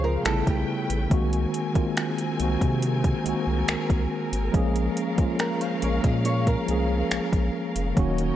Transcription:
Already playing: C#2 C#3 F3 G#3 C4 F4 G#4 C5 F5
0.04 F4 G#4 A#4
0.23 A1 C3 G3 A3 B3 C#4 A4 B4 G5, finger snap, closed hi-hat
0.28 C#3 E4
0.47 B1 G4, kick, closed hi-hat
0.90 A1, closed hi-hat
1.09 C2 D#3 G#3 A#3 C4 G#4 A#4 G#5, kick, closed hi-hat
1.14 F#4
1.33 closed hi-hat
1.54 closed hi-hat
1.73 D#3 G#3 A#3 C4, kick, closed hi-hat
1.78 F4
1.97 finger snap, closed hi-hat
2.18 closed hi-hat
2.38 C2 D#3 G#3 A#3 C4, closed hi-hat
2.42 F#4
2.61 C3, kick, closed hi-hat
2.83 closed hi-hat
3.04 kick, closed hi-hat
3.23 C2 D#3 G#3 A#3 C4, closed hi-hat
3.28 F#4
3.47 C2
3.68 C2, finger snap, closed hi-hat
3.90 C2, kick, closed hi-hat
4.32 G#1, closed hi-hat
4.51 A#1 F3 G#3 A#3 C#4 F5, kick, closed hi-hat
4.56 G#4
4.76 closed hi-hat
4.97 closed hi-hat
5.16 F3 G#3 A#3 C#4, kick, closed hi-hat
5.21 F4
5.39 A#4, finger snap, closed hi-hat
5.61 C5, closed hi-hat
5.80 A#1 F3 G#3 A#3 C#4 C#5, closed hi-hat
5.85 A#4
6.04 A#2 D#5, kick, closed hi-hat
6.25 C#5, closed hi-hat
6.47 A#4, kick, closed hi-hat
6.66 C2 F3 G#3 A#3 C#4, closed hi-hat
6.71 G#4
7.11 A#1, finger snap, closed hi-hat
7.33 A#1, kick, closed hi-hat
7.75 F1, closed hi-hat
7.95 D#1 D#3 F#3 A#3 C#4 D#4 C#5 D#5, kick, closed hi-hat
7.99 F#4
8.18 closed hi-hat

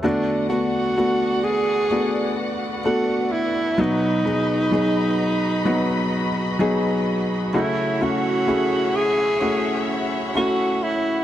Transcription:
0.03 D3 A3 B3 D4 F#4 B4 D5 F#5
0.49 A3 B3 D4 F#4
0.97 A3 B3 D4 F#4
1.44 G#4
1.91 A3 B3 D4 F#4
2.84 A3 B3 D4 F#4 A4
3.32 E4
3.78 B2 F#3 B3 D#4 F#4 D#5 B5
4.25 F#3 B3 D#4 G#4
4.72 F#3 B3 D#4 G#4
5.65 F#3 B3 D#4 F#4
6.59 F#3 B3 D#4 G#4
7.53 C#3 A3 C#4 E4 F#4 C#5 E5 F#5
8.00 A3 C#4 E4 F#4
8.47 A3 C#4 E4 G#4
8.96 G#4
9.41 A3 C#4 E4 F#4
10.35 A3 C#4 E4 F#4
10.83 E4

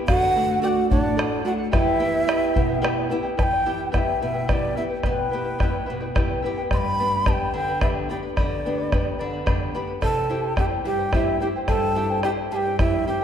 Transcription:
0.07 D3 F#4 A4 D5 F#5, bombo rim, bombo low
0.23 bombo rim
0.35 A3 D4 F#4 A4 D5 F#5
0.49 D5 F#5
0.62 A3 D4 F#4 A4 D5 F#5 G5
0.68 F#5
0.90 A2 D4 A4 D5 F#5, bombo low
1.04 D5 F#5
1.17 A3 D4 F#4 A4 D5 F#5, bombo rim
1.45 A3 D4 F#4 A4 D5 F#5, bombo rim
1.58 D5 F#5
1.71 E3 E4 G4 B4 E5 G5, bombo rim, bombo low
1.99 B3 E4 G4 B4 E5 G5
2.14 E4 B4 G5
2.27 B3 E4 G4 B4 E5 G5, bombo rim
2.54 B2 E4 B4 E5 G5, bombo low
2.68 E4 B4 G5
2.82 B3 E4 G4 B4 E5 G5, bombo rim
2.98 bombo rim
3.10 B3 E4 G4 B4 E5 G5
3.23 E4 B4 G5, bombo rim
3.37 E3 E4 G4 B4 E5 G5 A5, bombo rim, bombo low
3.43 G5
3.53 bombo rim
3.65 B3 E4 G4 B4 E5 G5
3.78 E4 B4 G5
3.92 B3 E4 G4 B4 E5 F#5 G5, bombo rim, bombo low
3.98 E5
4.08 bombo rim
4.20 B2 E4 B4 E5 G5
4.34 E4 B4 G5, bombo rim
4.48 B3 E4 G4 B4 D5 E5 G5, bombo rim, bombo low
4.75 B3 E4 G4 B4 E5 G5
4.89 E4 B4 G5
5.03 B2 E4 G4 B4 C5 E5 G5, bombo rim, bombo low
5.10 B4
5.18 bombo rim
5.30 B3 E4 B4 E5 G5
5.34 G4
5.44 E4 B4 G5
5.59 B3 E4 G4 B4 E5 G5, bombo rim, bombo low
5.63 G4
5.74 bombo rim
5.86 B2 E4 B4 E5 G5
6.00 E4 B4 G5, bombo rim
6.15 B3 E4 G4 B4 E5 G5, bombo rim, bombo low
6.42 B3 E4 G4 B4 E5 G5
6.58 E4 B4 G5
6.71 G2 G4 B4 D5 G5 B5 C6, bombo rim, bombo low
6.77 B5
6.85 bombo rim
6.99 B3 D4 G4 B4 D5 G5 B5
7.12 B4 D5 B5
7.26 B3 D4 G4 B4 D5 G5 A5 B5, bombo rim, bombo low
7.33 G5
7.40 bombo rim
7.54 D3 B4 D5 G5 B5
7.68 B4 D5 B5, bombo rim
7.81 B3 D4 G4 B4 D5 E5 G5 B5, bombo rim, bombo low
8.09 B3 D4 G4 B4 D5 G5 B5
8.23 B4 D5 B5
8.36 D3 G4 B4 D5 G5 B5, bombo rim, bombo low
8.65 B3 D4 G4 B4 D5 G5 B5
8.78 B4 D5 B5
8.92 B3 D4 G4 B4 D5 G5 B5, bombo rim, bombo low
9.19 D3 B4 D5 G5 B5
9.33 B4 D5 B5
9.46 B3 D4 G4 B4 D5 G5 B5, bombo rim, bombo low
9.61 bombo rim
9.74 B3 D4 G4 B4 D5 G5 B5
9.87 B4 D5 B5
10.01 C3 E4 G4 A4 C5 E5 G5 A5, bombo rim, bombo low
10.16 bombo rim
10.29 C4 E4 G4 C5 E5 G5
10.43 E4 C5 G5
10.56 C4 E4 G4 C5 E5 G5, bombo rim, bombo low
10.71 bombo rim
10.84 G2 E4 G4 C5 E5 G5
10.98 E4 C5 G5, bombo rim
11.12 C4 E4 G4 C5 E5 G5, bombo rim, bombo low
11.40 C4 E4 G4 C5 E5 G5
11.56 E4 C5 G5
11.68 G2 E4 G4 A4 C5 E5 G5 A5, bombo rim, bombo low
11.82 bombo rim
11.95 C4 E4 G4 C5 E5 G5
12.10 E4 C5 G5
12.23 C4 E4 G4 C5 E5 G5, bombo rim
12.37 bombo rim
12.52 G2 E4 G4 C5 E5 G5 A5
12.56 G5
12.65 E4 C5 G5, bombo rim
12.79 C4 E4 G4 C5 E5 G5, bombo rim, bombo low
13.06 C4 E4 G4 C5 E5 G5

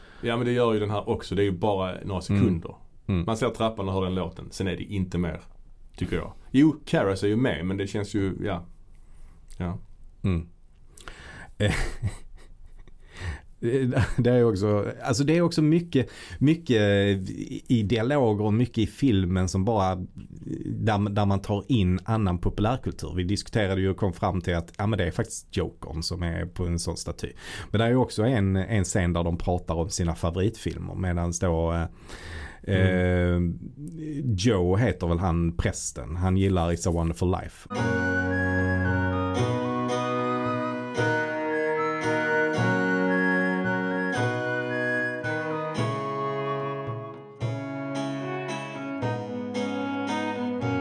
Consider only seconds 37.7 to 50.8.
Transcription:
Already playing: G#2
37.75 F#2 A#3 C#4 F#4 A#4 C#5 F#6, frame drum
38.30 G#6
38.59 frame drum
38.84 C#4 A#4 F#6, frame drum
39.11 D#6, frame drum
39.35 B2 B3 D#4 F#4 B4 D#5 B5
39.39 frame drum
39.65 C#6
39.89 B3 D#4 F#4 B4 D#5 D#6
40.19 frame drum
40.46 frame drum
40.72 frame drum
40.95 D#3 A#3 D#4 F#4 A#4 D#5 F#6, frame drum
40.99 D#3
41.51 G#6
41.77 E6, frame drum
42.01 A#3 D#4 F#4 A#4 D#5 F#6, frame drum
42.31 frame drum
42.53 F#3 A#3 F#4 C#5 F#6
42.58 C#4 A#4, frame drum
43.09 G#6
43.37 frame drum
43.64 C#4 A#4 F#6, frame drum
43.91 G#6, frame drum
44.13 B3 D#4 F#4 D#5 F#6
44.17 B2 B4, frame drum
44.70 G#6
44.97 frame drum
45.23 D#3 D#4 B4 F#6, frame drum
45.51 D#6, frame drum
45.75 C#3 G#3 E4 C#5 C#6, frame drum
45.79 G#4
46.60 frame drum
46.87 frame drum
47.14 frame drum
47.41 C#3 C#4 E4 C#5, frame drum
47.95 G#3 C#4 E4
48.22 F#4 F#5, frame drum
48.47 G#3 C#4 E4 E5
48.74 C#4 C#5, frame drum
49.01 G#2 B3 D#4 D#5, frame drum
49.27 B3 B4
49.54 G#3 B3 C#4 D#4 C#5
49.81 frame drum
50.07 G#3 B3 D#4 D#5
50.35 B3 B4, frame drum
50.61 F#2 A#3 C#4 C#5, frame drum

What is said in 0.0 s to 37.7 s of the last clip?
Ja men det gör ju den här också. Det är ju bara några sekunder. Mm. Man ser trappan och hör den låten. Sen är det inte mer. Tycker jag. Jo, Karas är ju med men det känns ju, ja. Ja. Mm. Det är också, alltså det är också mycket, mycket i dialoger och mycket i filmen som bara, där, där man tar in annan populärkultur. Vi diskuterade ju och kom fram till att ja, men det är faktiskt Jokern som är på en sån staty. Men det är ju också en, en scen där de pratar om sina favoritfilmer medan då eh, eh, Eh, Joe heter väl han prästen. Han gillar It's a wonderful life.